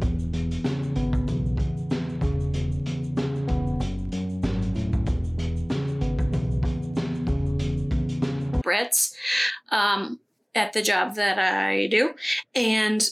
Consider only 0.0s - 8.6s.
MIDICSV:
0, 0, Header, 1, 4, 480
1, 0, Start_track
1, 0, Key_signature, 4, "major"
1, 0, Tempo, 631579
1, 9, Time_signature, 4, 2, 24, 8
1, 6550, End_track
2, 0, Start_track
2, 0, Title_t, "Tine electric piano"
2, 0, Program_c, 0, 4
2, 0, Control_c, 0, 64, 127
2, 15, Note_on_c, 0, 40, 90
2, 17, Control_c, 0, 64, 0
2, 144, Control_c, 0, 64, 127
2, 237, Note_off_c, 0, 40, 0
2, 246, Note_on_c, 0, 40, 80
2, 495, Note_on_c, 0, 49, 91
2, 728, Note_on_c, 0, 59, 85
2, 957, Note_off_c, 0, 40, 0
2, 966, Note_on_c, 0, 40, 88
2, 1204, Note_off_c, 0, 40, 0
2, 1214, Note_on_c, 0, 40, 72
2, 1448, Note_off_c, 0, 40, 0
2, 1457, Note_on_c, 0, 40, 82
2, 1684, Note_off_c, 0, 49, 0
2, 1689, Note_off_c, 0, 59, 0
2, 1693, Note_off_c, 0, 40, 0
2, 1693, Note_on_c, 0, 49, 84
2, 1700, Control_c, 0, 64, 0
2, 1833, Control_c, 0, 64, 127
2, 1932, Note_on_c, 0, 40, 94
2, 2165, Note_off_c, 0, 40, 0
2, 2174, Note_on_c, 0, 40, 75
2, 2403, Note_off_c, 0, 49, 0
2, 2412, Note_on_c, 0, 49, 87
2, 2641, Note_on_c, 0, 59, 89
2, 2885, Note_off_c, 0, 59, 0
2, 2886, Note_on_c, 0, 42, 86
2, 2890, Note_off_c, 0, 49, 0
2, 2891, Note_off_c, 0, 40, 0
2, 2900, Control_c, 0, 64, 0
2, 3035, Control_c, 0, 64, 127
2, 3121, Note_off_c, 0, 42, 0
2, 3130, Note_on_c, 0, 42, 80
2, 3366, Note_off_c, 0, 42, 0
2, 3375, Note_on_c, 0, 42, 82
2, 3610, Note_on_c, 0, 45, 82
2, 3850, Note_off_c, 0, 45, 0
2, 3852, Note_off_c, 0, 42, 0
2, 3853, Note_on_c, 0, 40, 90
2, 3860, Control_c, 0, 64, 0
2, 3993, Control_c, 0, 64, 127
2, 4075, Note_off_c, 0, 40, 0
2, 4084, Note_on_c, 0, 40, 79
2, 4335, Note_on_c, 0, 49, 85
2, 4568, Note_on_c, 0, 59, 87
2, 4798, Note_off_c, 0, 40, 0
2, 4807, Note_on_c, 0, 40, 91
2, 5045, Note_off_c, 0, 40, 0
2, 5054, Note_on_c, 0, 40, 75
2, 5289, Note_off_c, 0, 40, 0
2, 5298, Note_on_c, 0, 40, 82
2, 5525, Note_off_c, 0, 49, 0
2, 5529, Note_off_c, 0, 59, 0
2, 5533, Note_off_c, 0, 40, 0
2, 5535, Note_on_c, 0, 49, 83
2, 5540, Control_c, 0, 64, 0
2, 5665, Control_c, 0, 64, 127
2, 5774, Note_on_c, 0, 40, 91
2, 6007, Note_off_c, 0, 40, 0
2, 6016, Note_on_c, 0, 40, 74
2, 6246, Note_off_c, 0, 49, 0
2, 6255, Note_on_c, 0, 49, 84
2, 6484, Note_on_c, 0, 59, 88
2, 6550, Note_off_c, 0, 40, 0
2, 6550, Note_off_c, 0, 49, 0
2, 6550, Note_off_c, 0, 59, 0
2, 6550, End_track
3, 0, Start_track
3, 0, Title_t, "Fingered electric bass"
3, 0, Program_c, 1, 33
3, 10, Note_on_c, 1, 28, 107
3, 427, Note_off_c, 1, 28, 0
3, 730, Note_on_c, 1, 32, 82
3, 938, Note_off_c, 1, 32, 0
3, 973, Note_on_c, 1, 35, 96
3, 1180, Note_off_c, 1, 35, 0
3, 1683, Note_on_c, 1, 28, 97
3, 2103, Note_off_c, 1, 28, 0
3, 2652, Note_on_c, 1, 28, 84
3, 2859, Note_off_c, 1, 28, 0
3, 2887, Note_on_c, 1, 30, 102
3, 3097, Note_off_c, 1, 30, 0
3, 3368, Note_on_c, 1, 32, 94
3, 3609, Note_off_c, 1, 32, 0
3, 3609, Note_on_c, 1, 27, 85
3, 3818, Note_off_c, 1, 27, 0
3, 3851, Note_on_c, 1, 28, 105
3, 4267, Note_off_c, 1, 28, 0
3, 4568, Note_on_c, 1, 32, 87
3, 4777, Note_off_c, 1, 32, 0
3, 4814, Note_on_c, 1, 35, 96
3, 5021, Note_off_c, 1, 35, 0
3, 5523, Note_on_c, 1, 28, 98
3, 5943, Note_off_c, 1, 28, 0
3, 6493, Note_on_c, 1, 28, 87
3, 6550, Note_off_c, 1, 28, 0
3, 6550, End_track
4, 0, Start_track
4, 0, Title_t, "Drums"
4, 10, Note_on_c, 9, 42, 86
4, 10, Note_on_c, 9, 82, 66
4, 11, Note_on_c, 9, 36, 116
4, 86, Note_off_c, 9, 42, 0
4, 86, Note_off_c, 9, 82, 0
4, 87, Note_off_c, 9, 36, 0
4, 144, Note_on_c, 9, 82, 58
4, 220, Note_off_c, 9, 82, 0
4, 253, Note_on_c, 9, 42, 75
4, 329, Note_off_c, 9, 42, 0
4, 388, Note_on_c, 9, 42, 47
4, 389, Note_on_c, 9, 82, 55
4, 464, Note_off_c, 9, 42, 0
4, 465, Note_off_c, 9, 82, 0
4, 489, Note_on_c, 9, 40, 88
4, 490, Note_on_c, 9, 38, 113
4, 492, Note_on_c, 9, 82, 70
4, 502, Note_on_c, 9, 42, 99
4, 565, Note_off_c, 9, 40, 0
4, 566, Note_off_c, 9, 38, 0
4, 568, Note_off_c, 9, 82, 0
4, 578, Note_off_c, 9, 42, 0
4, 630, Note_on_c, 9, 82, 50
4, 706, Note_off_c, 9, 82, 0
4, 727, Note_on_c, 9, 42, 75
4, 803, Note_off_c, 9, 42, 0
4, 860, Note_on_c, 9, 36, 106
4, 870, Note_on_c, 9, 82, 51
4, 936, Note_off_c, 9, 36, 0
4, 946, Note_off_c, 9, 82, 0
4, 971, Note_on_c, 9, 82, 80
4, 973, Note_on_c, 9, 36, 88
4, 973, Note_on_c, 9, 42, 73
4, 1047, Note_off_c, 9, 82, 0
4, 1049, Note_off_c, 9, 36, 0
4, 1049, Note_off_c, 9, 42, 0
4, 1107, Note_on_c, 9, 82, 47
4, 1183, Note_off_c, 9, 82, 0
4, 1196, Note_on_c, 9, 36, 93
4, 1211, Note_on_c, 9, 42, 68
4, 1272, Note_off_c, 9, 36, 0
4, 1287, Note_off_c, 9, 42, 0
4, 1345, Note_on_c, 9, 82, 53
4, 1421, Note_off_c, 9, 82, 0
4, 1444, Note_on_c, 9, 82, 72
4, 1452, Note_on_c, 9, 40, 93
4, 1453, Note_on_c, 9, 38, 114
4, 1453, Note_on_c, 9, 42, 84
4, 1520, Note_off_c, 9, 82, 0
4, 1528, Note_off_c, 9, 40, 0
4, 1529, Note_off_c, 9, 38, 0
4, 1529, Note_off_c, 9, 42, 0
4, 1590, Note_on_c, 9, 82, 49
4, 1666, Note_off_c, 9, 82, 0
4, 1682, Note_on_c, 9, 36, 90
4, 1685, Note_on_c, 9, 82, 54
4, 1695, Note_on_c, 9, 42, 79
4, 1758, Note_off_c, 9, 36, 0
4, 1761, Note_off_c, 9, 82, 0
4, 1771, Note_off_c, 9, 42, 0
4, 1827, Note_on_c, 9, 82, 47
4, 1903, Note_off_c, 9, 82, 0
4, 1929, Note_on_c, 9, 42, 86
4, 1931, Note_on_c, 9, 82, 68
4, 2005, Note_off_c, 9, 42, 0
4, 2007, Note_off_c, 9, 82, 0
4, 2064, Note_on_c, 9, 82, 58
4, 2140, Note_off_c, 9, 82, 0
4, 2174, Note_on_c, 9, 42, 71
4, 2250, Note_off_c, 9, 42, 0
4, 2308, Note_on_c, 9, 82, 58
4, 2384, Note_off_c, 9, 82, 0
4, 2408, Note_on_c, 9, 82, 67
4, 2410, Note_on_c, 9, 40, 89
4, 2412, Note_on_c, 9, 38, 113
4, 2424, Note_on_c, 9, 42, 97
4, 2484, Note_off_c, 9, 82, 0
4, 2486, Note_off_c, 9, 40, 0
4, 2488, Note_off_c, 9, 38, 0
4, 2500, Note_off_c, 9, 42, 0
4, 2547, Note_on_c, 9, 82, 50
4, 2623, Note_off_c, 9, 82, 0
4, 2648, Note_on_c, 9, 42, 78
4, 2652, Note_on_c, 9, 36, 91
4, 2724, Note_off_c, 9, 42, 0
4, 2728, Note_off_c, 9, 36, 0
4, 2788, Note_on_c, 9, 82, 51
4, 2864, Note_off_c, 9, 82, 0
4, 2889, Note_on_c, 9, 82, 80
4, 2893, Note_on_c, 9, 42, 70
4, 2965, Note_off_c, 9, 82, 0
4, 2969, Note_off_c, 9, 42, 0
4, 3026, Note_on_c, 9, 82, 46
4, 3102, Note_off_c, 9, 82, 0
4, 3131, Note_on_c, 9, 42, 68
4, 3207, Note_off_c, 9, 42, 0
4, 3264, Note_on_c, 9, 82, 54
4, 3340, Note_off_c, 9, 82, 0
4, 3365, Note_on_c, 9, 82, 75
4, 3372, Note_on_c, 9, 40, 92
4, 3374, Note_on_c, 9, 38, 116
4, 3374, Note_on_c, 9, 42, 82
4, 3441, Note_off_c, 9, 82, 0
4, 3448, Note_off_c, 9, 40, 0
4, 3450, Note_off_c, 9, 38, 0
4, 3450, Note_off_c, 9, 42, 0
4, 3510, Note_on_c, 9, 82, 52
4, 3514, Note_on_c, 9, 42, 58
4, 3586, Note_off_c, 9, 82, 0
4, 3590, Note_off_c, 9, 42, 0
4, 3606, Note_on_c, 9, 82, 53
4, 3616, Note_on_c, 9, 42, 81
4, 3682, Note_off_c, 9, 82, 0
4, 3692, Note_off_c, 9, 42, 0
4, 3745, Note_on_c, 9, 82, 48
4, 3749, Note_on_c, 9, 36, 89
4, 3821, Note_off_c, 9, 82, 0
4, 3825, Note_off_c, 9, 36, 0
4, 3849, Note_on_c, 9, 42, 86
4, 3850, Note_on_c, 9, 82, 67
4, 3851, Note_on_c, 9, 36, 114
4, 3925, Note_off_c, 9, 42, 0
4, 3926, Note_off_c, 9, 82, 0
4, 3927, Note_off_c, 9, 36, 0
4, 3982, Note_on_c, 9, 82, 58
4, 4058, Note_off_c, 9, 82, 0
4, 4094, Note_on_c, 9, 42, 74
4, 4170, Note_off_c, 9, 42, 0
4, 4227, Note_on_c, 9, 82, 57
4, 4303, Note_off_c, 9, 82, 0
4, 4329, Note_on_c, 9, 82, 68
4, 4330, Note_on_c, 9, 40, 90
4, 4332, Note_on_c, 9, 38, 110
4, 4344, Note_on_c, 9, 42, 99
4, 4405, Note_off_c, 9, 82, 0
4, 4406, Note_off_c, 9, 40, 0
4, 4408, Note_off_c, 9, 38, 0
4, 4420, Note_off_c, 9, 42, 0
4, 4467, Note_on_c, 9, 82, 50
4, 4543, Note_off_c, 9, 82, 0
4, 4568, Note_on_c, 9, 42, 78
4, 4644, Note_off_c, 9, 42, 0
4, 4701, Note_on_c, 9, 36, 107
4, 4708, Note_on_c, 9, 82, 52
4, 4777, Note_off_c, 9, 36, 0
4, 4784, Note_off_c, 9, 82, 0
4, 4809, Note_on_c, 9, 82, 76
4, 4814, Note_on_c, 9, 36, 90
4, 4816, Note_on_c, 9, 42, 67
4, 4885, Note_off_c, 9, 82, 0
4, 4890, Note_off_c, 9, 36, 0
4, 4892, Note_off_c, 9, 42, 0
4, 4947, Note_on_c, 9, 82, 47
4, 5023, Note_off_c, 9, 82, 0
4, 5037, Note_on_c, 9, 36, 90
4, 5053, Note_on_c, 9, 42, 70
4, 5113, Note_off_c, 9, 36, 0
4, 5129, Note_off_c, 9, 42, 0
4, 5186, Note_on_c, 9, 82, 53
4, 5262, Note_off_c, 9, 82, 0
4, 5284, Note_on_c, 9, 82, 76
4, 5294, Note_on_c, 9, 40, 93
4, 5296, Note_on_c, 9, 38, 118
4, 5296, Note_on_c, 9, 42, 81
4, 5360, Note_off_c, 9, 82, 0
4, 5370, Note_off_c, 9, 40, 0
4, 5372, Note_off_c, 9, 38, 0
4, 5372, Note_off_c, 9, 42, 0
4, 5431, Note_on_c, 9, 82, 51
4, 5507, Note_off_c, 9, 82, 0
4, 5523, Note_on_c, 9, 36, 91
4, 5526, Note_on_c, 9, 82, 53
4, 5536, Note_on_c, 9, 42, 82
4, 5599, Note_off_c, 9, 36, 0
4, 5602, Note_off_c, 9, 82, 0
4, 5612, Note_off_c, 9, 42, 0
4, 5668, Note_on_c, 9, 82, 47
4, 5744, Note_off_c, 9, 82, 0
4, 5769, Note_on_c, 9, 42, 85
4, 5771, Note_on_c, 9, 82, 67
4, 5845, Note_off_c, 9, 42, 0
4, 5847, Note_off_c, 9, 82, 0
4, 5906, Note_on_c, 9, 82, 59
4, 5982, Note_off_c, 9, 82, 0
4, 6011, Note_on_c, 9, 36, 97
4, 6012, Note_on_c, 9, 42, 73
4, 6087, Note_off_c, 9, 36, 0
4, 6088, Note_off_c, 9, 42, 0
4, 6148, Note_on_c, 9, 42, 49
4, 6151, Note_on_c, 9, 82, 57
4, 6224, Note_off_c, 9, 42, 0
4, 6227, Note_off_c, 9, 82, 0
4, 6249, Note_on_c, 9, 40, 89
4, 6251, Note_on_c, 9, 38, 111
4, 6252, Note_on_c, 9, 82, 70
4, 6262, Note_on_c, 9, 42, 98
4, 6325, Note_off_c, 9, 40, 0
4, 6327, Note_off_c, 9, 38, 0
4, 6328, Note_off_c, 9, 82, 0
4, 6338, Note_off_c, 9, 42, 0
4, 6391, Note_on_c, 9, 82, 52
4, 6467, Note_off_c, 9, 82, 0
4, 6488, Note_on_c, 9, 42, 75
4, 6492, Note_on_c, 9, 82, 55
4, 6493, Note_on_c, 9, 36, 89
4, 6550, Note_off_c, 9, 36, 0
4, 6550, Note_off_c, 9, 42, 0
4, 6550, Note_off_c, 9, 82, 0
4, 6550, End_track
0, 0, End_of_file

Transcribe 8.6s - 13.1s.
Brits. Um, at the job that I do. And